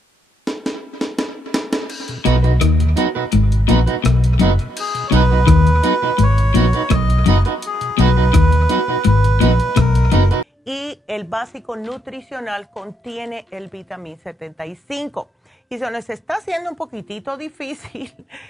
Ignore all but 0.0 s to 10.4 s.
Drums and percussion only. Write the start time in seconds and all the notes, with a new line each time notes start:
0.47 snare
0.66 snare
1.01 snare
1.19 snare
1.54 snare
1.73 snare
1.90 crash
2.08 closed hi-hat
2.25 closed hi-hat
2.44 closed hi-hat
2.61 cross-stick, closed hi-hat
2.80 closed hi-hat
2.97 closed hi-hat
3.32 closed hi-hat
3.52 closed hi-hat
3.69 closed hi-hat
3.87 closed hi-hat
4.05 cross-stick, closed hi-hat
4.24 closed hi-hat
4.39 closed hi-hat
4.59 closed hi-hat
4.77 closed hi-hat, crash
4.95 closed hi-hat
5.12 closed hi-hat
5.48 kick, cross-stick, closed hi-hat
5.67 closed hi-hat
5.84 closed hi-hat
6.19 closed hi-hat
6.38 closed hi-hat
6.55 closed hi-hat
6.73 closed hi-hat
6.90 kick, cross-stick, closed hi-hat
7.10 closed hi-hat
7.26 closed hi-hat
7.45 closed hi-hat
7.62 closed hi-hat
7.81 closed hi-hat
7.99 closed hi-hat
8.34 kick, cross-stick, closed hi-hat
8.52 closed hi-hat
8.69 closed hi-hat
9.04 closed hi-hat
9.24 closed hi-hat
9.41 closed hi-hat
9.60 closed hi-hat
9.76 kick, cross-stick, closed hi-hat
9.95 closed hi-hat
10.12 closed hi-hat
10.31 closed hi-hat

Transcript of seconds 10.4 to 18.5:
y el básico nutricional contiene el vitamín 75. Y se nos está haciendo un poquitito difícil